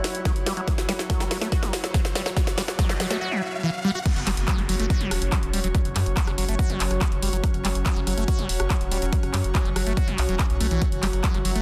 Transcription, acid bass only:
0.25 0.32 F#3 medium
0.46 0.53 G3 medium
0.57 0.61 F#3 medium
0.68 0.72 F#3 medium
0.89 0.93 G3 loud
1.10 1.22 F#3 medium
1.20 1.24 G3 medium
1.31 1.38 F#3 medium
1.42 1.48 A3 medium
1.52 1.64 F#4 medium
1.63 1.73 F#3 medium
1.94 2.01 F#3 medium
2.15 2.22 G3 medium
2.26 2.30 F#3 medium
2.37 2.41 F#3 medium
2.58 2.62 G3 loud
2.79 2.91 F#3 medium
2.89 2.93 G3 medium
3.00 3.07 F#3 medium
3.10 3.17 A3 medium
3.21 3.33 F#4 medium
3.32 3.42 F#3 medium
3.63 3.70 E3 medium
3.84 3.91 G3 loud
3.95 3.99 F#4 medium
4.06 4.10 F#3 medium
4.27 4.31 G3 loud
4.48 4.60 F#3 medium
4.58 4.62 G3 medium
4.69 4.76 F#3 medium
4.80 4.86 A3 medium
4.90 5.02 F#4 medium
5.01 5.11 F#3 medium
5.32 5.39 F#3 medium
5.53 5.60 G3 medium
5.64 5.68 F#3 medium
5.75 5.79 F#3 medium
5.96 6.00 G3 loud
6.17 6.29 F#3 medium
6.27 6.31 G3 medium
6.38 6.45 F#3 medium
6.49 6.55 A3 medium
6.59 6.71 F#4 medium
6.70 6.80 F#3 medium
7.01 7.08 F#3 medium
7.22 7.29 G3 medium
7.33 7.37 F#3 medium
7.44 7.48 F#3 medium
7.65 7.69 G3 loud
7.86 7.98 F#3 medium
7.96 8.00 G3 medium
8.07 8.14 F#3 medium
8.18 8.24 A3 medium
8.28 8.40 F#4 medium
8.39 8.49 F#3 medium
8.70 8.77 F#3 medium
8.92 8.98 G3 medium
9.02 9.06 F#3 medium
9.13 9.17 F#3 medium
9.34 9.38 G3 loud
9.55 9.67 F#3 medium
9.65 9.69 G3 medium
9.76 9.83 F#3 medium
9.87 9.93 A3 medium
9.97 10.09 F#4 medium
10.08 10.18 F#3 medium
10.29 10.36 F#3 medium
10.39 10.46 F#4 medium
10.60 10.67 A3 medium
10.71 10.81 E3 medium
10.82 10.86 F#3 medium
11.03 11.07 G3 loud
11.24 11.36 F#3 medium
11.34 11.38 G3 medium
11.45 11.52 F#3 medium
11.56 11.61 A3 medium

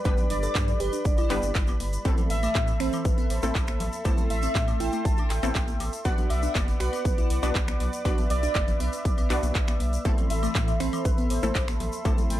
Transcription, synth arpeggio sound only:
0.05 0.14 B4 loud
0.18 0.27 D4 medium
0.30 0.39 D4 medium
0.43 0.52 A4 medium
0.55 0.64 D4 medium
0.68 0.77 D4 medium
0.80 0.89 G4 loud
0.93 1.02 D4 medium
1.05 1.14 D4 medium
1.18 1.96 E4 medium
2.05 2.14 C4 loud
2.18 2.27 E3 medium
2.30 2.39 E3 medium
2.43 2.52 A3 loud
2.68 2.77 E3 medium
2.80 2.89 C4 loud
2.93 3.02 E3 medium
3.18 3.95 B3 medium
4.05 4.14 E4 loud
4.18 4.27 A3 medium
4.30 4.39 A3 medium
4.43 4.52 C4 medium
4.55 4.64 A3 medium
4.68 4.77 A3 medium
4.80 4.89 E4 loud
4.93 5.02 A3 medium
5.05 5.14 A3 medium
5.18 5.95 D4 loud
6.05 6.14 F#4 loud
6.18 6.27 B3 medium
6.30 6.39 B3 medium
6.43 6.52 D4 loud
6.55 6.64 B3 medium
6.68 6.77 B3 medium
6.80 6.89 F#4 loud
6.93 7.02 B3 medium
7.18 7.95 E4 medium
8.05 8.14 F#4 loud
8.18 8.27 B3 medium
8.30 8.39 B3 medium
8.43 8.52 D4 loud
8.55 8.64 B3 medium
8.68 8.77 B3 medium
8.80 8.89 B3 loud
8.93 9.02 B3 medium
9.05 9.14 B3 medium
9.18 9.96 B3 medium
10.05 10.14 C4 loud
10.18 10.27 E3 medium
10.30 10.39 E3 medium
10.43 10.52 A3 medium
10.55 10.64 E3 medium
10.68 10.77 E3 medium
10.80 10.89 C4 loud
10.93 11.02 E3 medium
11.05 11.14 E3 medium
11.18 11.95 B3 loud
12.05 12.14 E4 loud
12.18 12.27 A3 medium
12.30 12.39 A3 medium

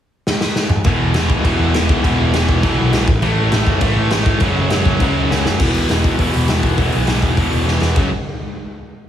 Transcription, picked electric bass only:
0.85 0.99 E1 loud
1.00 1.14 E1 medium
1.16 1.29 E1 medium
1.30 1.44 D2 medium
1.45 1.59 E1 loud
1.59 1.74 E2 medium
1.74 1.89 E1 medium
1.89 2.04 D2 medium
2.05 2.19 E1 loud
2.19 2.33 E1 medium
2.34 2.48 E1 medium
2.49 2.63 E1 loud
2.64 2.78 B1 medium
2.79 2.93 B1 medium
2.94 3.07 B1 medium
3.08 3.22 A1 medium
3.23 3.37 A1 loud
3.37 3.51 A1 medium
3.52 3.66 A1 loud
3.67 3.81 F#1 loud
3.82 3.96 A1 loud
3.96 4.11 A2 medium
4.11 4.25 A1 medium
4.26 4.40 G#1 medium
4.41 4.55 F#1 medium
4.56 4.70 F#1 medium
4.71 4.85 F#1 medium
4.85 5.00 F#1 loud
5.00 5.15 C#2 loud
5.16 5.30 C#2 medium
5.30 5.44 C#2 medium
5.45 5.59 F#1 medium
5.60 5.71 E1 medium
5.75 5.85 D2 medium
5.90 6.00 E1 loud
6.04 6.15 D2 medium
6.19 6.29 E1 medium
6.34 6.44 E1 medium
6.49 6.59 E1 medium
6.64 6.74 E1 medium
6.78 6.88 E1 loud
6.93 7.03 B1 medium
7.08 7.18 B1 medium
7.23 7.33 E1 loud
7.37 7.48 E1 medium
7.52 7.62 E1 medium
7.67 7.77 E1 medium
7.81 7.92 E2 medium
7.96 8.10 F#1 medium

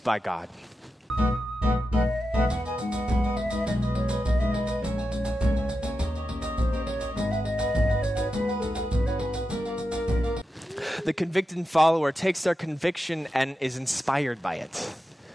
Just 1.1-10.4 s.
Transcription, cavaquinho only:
1.17 1.28 A4 medium
1.17 1.28 B4 loud
1.17 1.28 D#5 loud
1.62 1.72 A4 medium
1.62 1.72 B4 loud
1.62 1.72 D#5 loud
1.92 2.02 A4 medium
1.92 2.02 B4 medium
1.92 2.02 D#5 medium
2.34 2.44 A4 medium
2.34 2.44 B4 medium
2.34 2.44 D#5 medium
2.50 2.64 E4 soft
2.50 2.64 G#4 soft
2.50 2.64 B4 soft
2.50 2.64 D#5 soft
2.65 2.78 G#4 medium
2.65 2.79 B4 medium
2.65 2.78 D#5 medium
2.79 muted cavaquinho stroke soft
2.92 3.07 G#4 medium
2.92 3.07 B4 medium
2.92 3.06 D#5 medium
3.09 3.22 E4 soft
3.09 3.23 G#4 medium
3.09 3.23 B4 soft
3.09 3.23 D#5 medium
3.24 3.37 G#4 medium
3.24 3.37 B4 medium
3.24 3.37 D#5 medium
3.38 muted cavaquinho stroke soft
3.50 3.65 G#4 soft
3.50 3.65 B4 medium
3.50 3.64 D#5 medium
3.66 3.80 E4 soft
3.66 3.80 G#4 soft
3.66 3.81 B4 medium
3.66 3.81 D#5 medium
3.82 4.10 G#4 medium
3.82 4.08 B4 medium
3.82 4.07 D#5 medium
4.08 4.38 G#4 soft
4.08 4.38 B4 medium
4.08 4.37 D#5 medium
4.40 4.53 G#4 medium
4.40 4.53 B4 medium
4.40 4.53 D#5 medium
4.53 4.67 E4 soft
4.53 4.67 G#4 soft
4.53 4.66 B4 soft
4.53 4.64 D#5 medium
4.65 4.82 G#4 medium
4.65 4.81 B4 medium
4.65 4.80 D#5 medium
4.82 4.96 A#4 medium
4.82 4.97 C#5 soft
4.82 4.97 E5 soft
4.82 4.97 G#5 medium
4.98 5.11 C#5 medium
4.98 5.11 E5 medium
4.98 5.11 G#5 medium
5.11 muted cavaquinho stroke soft
5.24 5.40 C#5 soft
5.24 5.40 E5 medium
5.24 5.39 G#5 medium
5.41 5.55 A#4 soft
5.41 5.55 C#5 medium
5.41 5.55 E5 medium
5.41 5.55 G#5 medium
5.56 5.69 C#5 medium
5.56 5.69 E5 medium
5.56 5.69 G#5 medium
5.70 muted cavaquinho stroke soft
5.83 5.99 C#5 medium
5.83 5.98 E5 medium
5.83 5.97 G#5 medium
6.00 6.13 D#4 soft
6.00 6.14 G4 soft
6.00 6.14 C#5 soft
6.00 6.14 D#5 medium
6.15 6.43 G4 medium
6.15 6.42 C#5 medium
6.15 6.40 D#5 medium
6.42 6.71 G4 medium
6.42 6.71 C#5 medium
6.42 6.70 D#5 medium
6.73 6.86 G4 medium
6.73 6.87 C#5 medium
6.73 6.86 D#5 medium
6.87 7.00 D#4 soft
6.87 7.01 G4 medium
6.87 7.00 C#5 medium
6.87 6.98 D#5 medium
7.00 7.15 G4 medium
7.00 7.15 C#5 medium
7.00 7.14 D#5 medium
7.16 7.30 D#4 soft
7.16 7.30 G#4 soft
7.16 7.30 B4 soft
7.16 7.30 F#5 medium
7.31 7.44 G#4 medium
7.31 7.44 B4 medium
7.31 7.44 F#5 medium
7.45 muted cavaquinho stroke soft
7.58 7.74 G#4 medium
7.58 7.73 B4 medium
7.58 7.72 F#5 medium
7.75 7.88 D#4 medium
7.75 7.88 G#4 soft
7.75 7.89 B4 soft
7.75 7.88 F#5 soft
7.89 8.02 G#4 soft
7.89 8.02 B4 medium
7.89 8.03 F#5 medium
8.02 muted cavaquinho stroke soft
8.15 8.31 G#4 medium
8.15 8.31 B4 medium
8.15 8.30 F#5 medium
8.33 8.46 D#4 soft
8.33 8.46 G#4 medium
8.33 8.47 B4 medium
8.33 8.47 F#5 medium
8.48 8.76 G#4 medium
8.48 8.75 B4 medium
8.48 8.73 F#5 medium
8.75 9.05 G#4 medium
8.75 9.04 B4 medium
8.75 9.04 F#5 medium
9.07 9.20 G#4 medium
9.07 9.20 B4 medium
9.07 9.20 F#5 medium
9.20 9.33 D#4 soft
9.20 9.34 G#4 soft
9.20 9.34 B4 medium
9.20 9.32 F#5 medium
9.34 9.49 G#4 medium
9.34 9.48 B4 medium
9.34 9.48 F#5 medium
9.50 9.63 G4 soft
9.50 9.64 A#4 soft
9.50 9.64 D5 soft
9.50 9.64 F5 medium
9.66 9.78 A#4 medium
9.66 9.79 D5 medium
9.66 9.78 F5 medium
9.79 muted cavaquinho stroke soft
9.91 10.07 A#4 soft
9.91 10.06 D5 medium
9.91 10.06 F5 medium
10.08 10.21 G4 medium
10.08 10.22 A#4 medium
10.08 10.22 D5 soft
10.08 10.22 F5 medium
10.23 10.36 A#4 medium
10.23 10.36 D5 medium
10.23 10.36 F5 medium
10.37 muted cavaquinho stroke soft

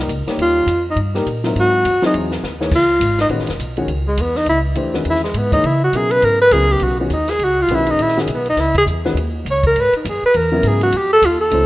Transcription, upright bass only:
0.08 0.25 C#2 medium
0.27 muted upright bass stroke soft
0.38 0.66 D#2 medium
0.66 0.95 F2 loud
0.96 1.25 G2 medium
1.26 1.54 A#2 medium
1.55 1.84 G#2 medium
1.85 2.01 F#2 loud
2.03 muted upright bass stroke soft
2.14 2.43 E2 medium
2.43 2.71 D#2 medium
2.71 2.99 C#2 medium
3.00 3.29 G#1 medium
3.30 3.39 A#1 medium
3.39 3.49 G#1 medium
3.49 3.58 E1 medium
3.59 3.86 B1 medium
3.87 4.16 C#2 medium
4.17 4.45 E2 medium
4.46 4.75 C#2 medium
4.75 5.04 D#2 medium
5.05 5.33 E2 medium
5.34 5.63 G#2 medium
5.64 5.92 C#3 medium
5.92 6.22 B2 medium
6.22 6.50 G#2 medium
6.51 6.80 C#2 loud
6.80 7.09 B1 medium
7.10 7.38 D#2 medium
7.38 7.68 C#2 medium
7.68 7.97 B1 medium
7.98 8.26 A#1 medium
8.26 8.56 B1 medium
8.56 8.85 C#2 medium
8.86 9.13 E2 loud
9.14 9.44 D#2 loud
9.45 9.74 C#2 medium
9.75 9.91 G#2 medium
9.93 muted upright bass stroke soft
10.05 10.21 F#2 loud
10.23 muted upright bass stroke soft
10.35 10.62 E2 loud
10.63 10.92 G#2 medium
10.93 11.21 F2 medium
11.22 11.50 D#2 loud
11.52 11.65 C#2 medium

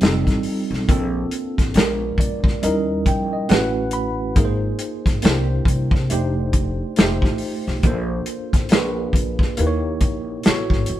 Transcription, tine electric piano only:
0.01 0.88 G3 medium
0.01 0.88 C4 medium
0.01 0.89 D#4 medium
0.01 0.89 F4 medium
0.01 0.90 A4 medium
0.88 1.75 A#3 medium
0.88 1.76 C4 medium
0.88 1.75 D4 medium
0.88 1.76 F4 medium
0.88 1.77 A4 medium
1.75 2.62 G#3 medium
1.75 2.62 B3 medium
1.75 2.63 D4 medium
1.75 2.63 F4 medium
1.75 2.63 A#4 medium
2.20 2.60 D5 medium
2.62 3.49 G3 medium
2.62 3.48 C#4 medium
2.62 3.50 D#4 medium
2.62 3.48 E4 medium
2.62 3.50 A#4 medium
2.62 3.03 D#5 medium
3.07 3.31 G5 medium
3.33 3.49 D#5 medium
3.49 4.36 A3 medium
3.49 4.36 C#4 medium
3.49 4.36 E4 medium
3.49 4.37 F#4 medium
3.49 4.37 B4 loud
3.49 3.90 F#5 medium
3.93 4.33 B5 medium
4.36 5.22 A#3 medium
4.36 5.23 D#4 medium
4.36 5.24 F4 medium
4.36 5.24 G#4 medium
4.36 4.45 A#4 medium
4.45 5.24 C5 medium
5.23 6.10 A#3 medium
5.23 6.09 D4 medium
5.23 5.32 D#4 medium
5.23 6.11 G4 medium
5.23 6.11 C5 medium
5.31 6.14 E4 medium
6.10 6.96 A3 medium
6.10 6.97 D4 medium
6.10 6.97 D#4 medium
6.10 6.98 G4 medium
6.10 6.98 C5 medium
6.97 7.84 A3 medium
6.97 7.84 D#4 medium
6.97 7.84 F4 medium
6.97 7.85 G4 medium
6.97 7.86 C5 medium
7.84 8.70 A#3 medium
7.84 8.70 D4 medium
7.84 8.71 F4 medium
7.84 8.72 A4 medium
7.84 8.72 C5 medium
8.71 9.56 A#3 medium
8.71 9.58 D4 medium
8.71 9.59 F4 medium
8.71 9.59 G#4 medium
8.71 9.59 B4 medium
9.57 10.45 A#3 medium
9.57 10.45 D#4 medium
9.57 10.45 E4 medium
9.57 10.46 G4 medium
9.57 9.67 B4 medium
9.67 10.47 C#5 medium
10.46 11.00 B3 medium
10.46 11.00 E4 medium
10.46 11.00 F#4 medium
10.46 11.00 A4 medium
10.46 11.00 C#5 medium

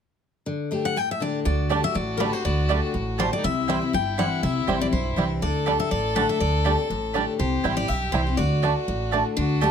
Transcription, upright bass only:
1.46 1.79 D2 medium
1.95 2.29 A1 medium
2.45 2.79 D2 medium
2.94 3.28 A1 medium
3.44 3.78 C2 medium
3.93 4.27 G1 medium
4.43 4.60 C2 medium
4.68 4.89 A1 medium
4.92 5.13 B1 medium
5.17 5.38 C2 medium
5.42 5.76 D2 medium
5.91 6.25 A1 medium
6.40 6.74 D2 medium
6.90 7.24 A1 medium
7.39 7.56 C2 medium
7.64 7.85 A1 medium
7.89 8.10 B1 medium
8.13 8.34 C2 medium
8.38 8.72 D2 medium
8.88 9.21 A1 medium
9.37 9.71 D2 medium

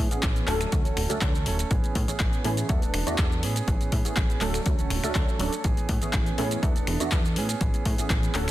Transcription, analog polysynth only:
0.11 0.45 E3 medium
0.11 0.45 A3 medium
0.11 0.45 B3 medium
0.11 0.45 C#4 medium
0.11 0.45 G#4 medium
0.47 0.69 F#3 medium
0.47 0.69 A3 medium
0.47 0.69 C#4 medium
0.47 0.70 D4 medium
0.47 0.70 A4 loud
0.72 1.07 D3 medium
0.72 1.07 F#3 medium
0.72 1.07 A3 medium
0.72 1.07 C#4 medium
0.72 1.07 F#4 medium
1.09 1.18 F#3 medium
1.09 1.19 A3 medium
1.09 1.19 C#4 medium
1.09 1.19 D4 medium
1.09 1.19 A4 loud
1.21 1.34 F#3 medium
1.21 1.34 A3 medium
1.21 1.34 C#4 medium
1.21 1.34 D4 medium
2.08 2.41 E3 medium
2.08 2.42 A3 medium
2.08 2.42 B3 medium
2.08 2.42 C#4 medium
2.08 2.42 G#4 medium
2.44 2.66 E3 loud
2.44 2.66 A3 medium
2.44 2.66 B3 medium
2.44 2.67 C#4 medium
2.44 2.67 G#4 loud
2.69 3.03 E3 medium
2.69 3.03 A3 medium
2.69 3.04 B3 medium
2.69 3.04 D4 medium
2.69 3.04 E4 medium
3.06 3.15 E3 medium
3.06 3.16 A3 medium
3.06 3.16 B3 medium
3.06 3.16 D4 medium
3.06 3.16 F#4 loud
3.18 3.31 E3 medium
3.18 3.31 A3 medium
3.18 3.31 B3 medium
4.05 4.38 E3 medium
4.05 4.39 A3 medium
4.05 4.39 B3 medium
4.05 4.39 C#4 medium
4.05 4.39 G#4 medium
4.41 4.63 F#3 medium
4.41 4.63 A3 medium
4.41 4.63 C#4 medium
4.41 4.63 D4 medium
4.41 4.63 A4 loud
4.66 5.01 D3 medium
4.66 5.00 F#3 medium
4.66 5.00 A3 medium
4.66 5.01 C#4 medium
4.66 5.01 F#4 medium
5.04 5.12 F#3 medium
5.04 5.13 A3 medium
5.04 5.13 C#4 medium
5.04 5.13 D4 medium
5.04 5.13 A4 loud
5.16 5.28 F#3 medium
5.16 5.28 A3 medium
5.16 5.28 C#4 medium
5.16 5.28 D4 medium
5.40 5.53 F#3 medium
5.40 5.53 A3 medium
5.40 5.53 C#4 medium
5.40 5.53 D4 medium
5.40 5.53 A4 loud
6.02 6.35 E3 medium
6.02 6.35 A3 medium
6.02 6.35 B3 medium
6.02 6.36 C#4 medium
6.02 6.36 G#4 medium
6.38 6.60 E3 medium
6.38 6.60 A3 medium
6.38 6.60 B3 medium
6.38 6.60 C#4 medium
6.38 6.60 G#4 loud
6.62 6.97 E3 medium
6.62 6.97 A3 medium
6.62 6.97 B3 medium
6.62 6.97 D4 medium
6.62 6.97 E4 medium
7.00 7.09 E3 medium
7.00 7.09 A3 medium
7.00 7.09 B3 medium
7.00 7.09 D4 medium
7.00 7.09 F#4 loud
7.99 8.32 E3 medium
7.99 8.32 A3 medium
7.99 8.32 B3 medium
7.99 8.32 C#4 medium
7.99 8.32 G#4 medium
8.35 8.51 F#3 loud
8.35 8.51 A3 medium
8.35 8.51 C#4 medium
8.35 8.51 D4 medium
8.35 8.51 A4 loud

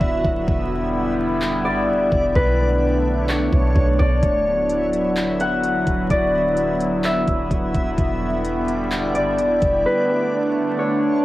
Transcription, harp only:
0.00 0.45 D5 loud
0.00 1.27 E5 medium
1.65 3.35 D5 medium
2.36 4.41 B4 loud
3.29 4.05 C#5 medium
3.99 5.84 D5 medium
5.41 7.01 F#5 medium
6.10 7.95 D5 loud
7.05 8.77 E5 medium
9.15 10.85 D5 medium
9.86 11.24 B4 loud
10.79 11.24 C#5 medium

